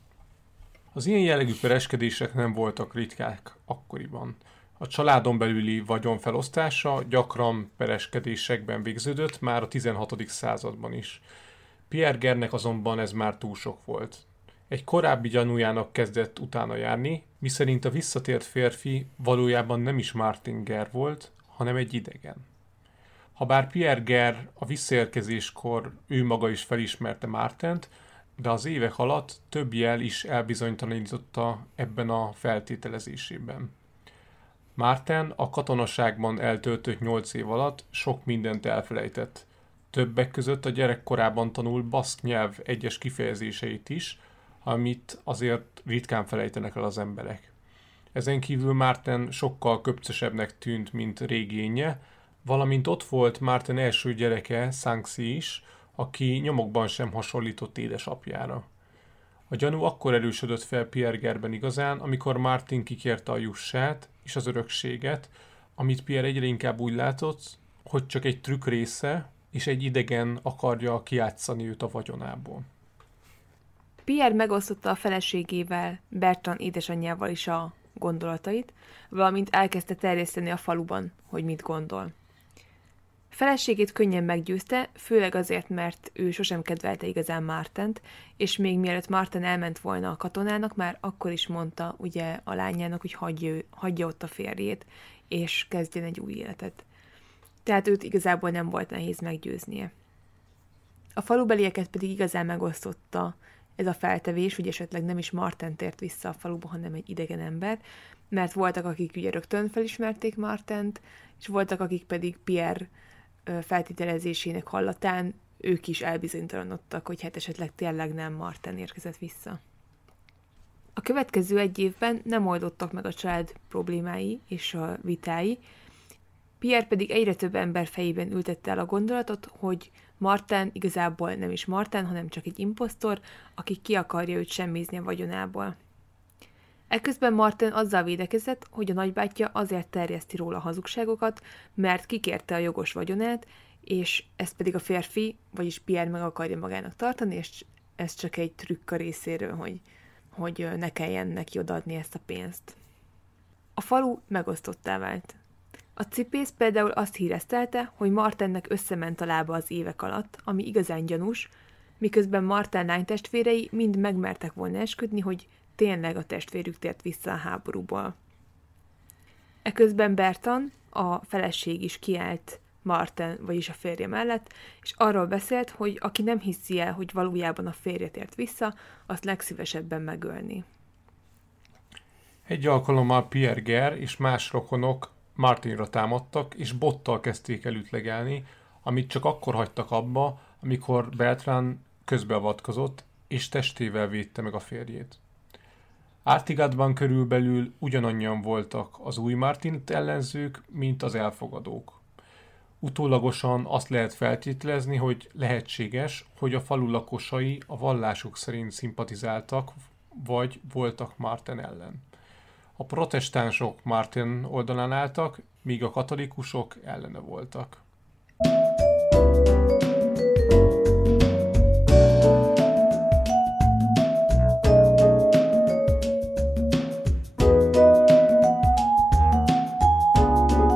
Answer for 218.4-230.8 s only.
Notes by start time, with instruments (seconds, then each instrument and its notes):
Already playing: vibraphone E5
218.44 snare, closed hi-hat, shaker
218.64 shaker
218.78 upright bass E2, vibraphone D5, low conga, shaker
218.99 shaker
219.11 upright bass C#2, grand piano G3 B3 C#4 E4, kick, closed hi-hat, shaker
219.15 vibraphone B4
219.34 shaker
219.46 grand piano G3 B3 C#4, closed hi-hat, low conga, shaker
219.48 grand piano G4, shaker
219.68 vibraphone C#5, shaker
219.81 snare, closed hi-hat, shaker
220.01 high conga, shaker
220.16 vibraphone B4, low conga, shaker
220.36 vibraphone A#4, kick, shaker
220.49 upright bass F#1, grand piano G3 A#3 C#4 E4, closed hi-hat, high conga, shaker
220.71 muted upright bass stroke, shaker
220.85 upright bass F#1, shaker
221.05 snare, high conga, shaker
221.20 upright bass F#2, vibraphone C#5, snare, closed hi-hat, shaker
221.40 shaker
221.54 upright bass F#1, kick, high conga, low conga, shaker
221.74 shaker
221.87 upright bass B1, grand piano A3 C#4 D4 F#4, vibraphone D5, kick, closed hi-hat, crash, shaker
222.09 shaker
222.21 grand piano A3 B3 D4 A4, closed hi-hat, low conga, shaker
222.43 shaker
222.57 vibraphone E5, snare, closed hi-hat, shaker
222.77 high conga, shaker
222.91 low conga, shaker
223.12 kick, shaker
223.26 vibraphone F#5, closed hi-hat, high conga, shaker
223.45 muted upright bass stroke, shaker
223.60 upright bass A1, kick, shaker
223.80 high conga, shaker
223.95 vibraphone E5, snare, closed hi-hat, shaker
224.15 shaker
224.29 upright bass B1, low conga, shaker
224.49 shaker
224.63 upright bass B1, grand piano A3 C#4 D#4 G#4, kick, closed hi-hat, shaker
224.67 vibraphone D#5
224.84 shaker
224.98 grand piano A3 C#4 D#4 G#4, closed hi-hat, low conga, shaker
225.19 shaker
225.33 snare, closed hi-hat, shaker
225.53 high conga, shaker
225.67 vibraphone C#5, low conga, shaker
225.88 kick, shaker
226.02 closed hi-hat, high conga, shaker
226.22 muted upright bass stroke, shaker
226.36 upright bass C#2, shaker
226.57 high conga, shaker
226.71 snare, closed hi-hat, shaker
226.91 shaker
227.05 kick, low conga, shaker
227.24 shaker
227.38 upright bass E2, grand piano B3 D#4 F#4 G#4, vibraphone B4, kick, closed hi-hat, shaker
227.60 shaker
227.73 grand piano B3 D#4 F#4 B4, vibraphone D#5, closed hi-hat, low conga, shaker
227.94 shaker
228.08 snare, closed hi-hat, shaker
228.29 high conga, shaker
228.42 vibraphone F#5, low conga, shaker
228.63 kick, shaker
228.77 vibraphone G#5, closed hi-hat, high conga, shaker
228.97 muted upright bass stroke, shaker
229.12 upright bass D#2, kick, shaker
229.32 vibraphone F#5, high conga, shaker
229.47 snare, closed hi-hat, shaker
229.66 shaker
229.80 upright bass E2, vibraphone G#5, low conga, shaker
230.00 shaker
230.14 upright bass C#2, grand piano B3 D4 F4 G#4, kick, closed hi-hat, shaker
230.36 shaker
230.49 grand piano F3 B3 D4 G4, closed hi-hat, high conga, shaker
230.59 grand piano G#4
230.70 vibraphone F#5, shaker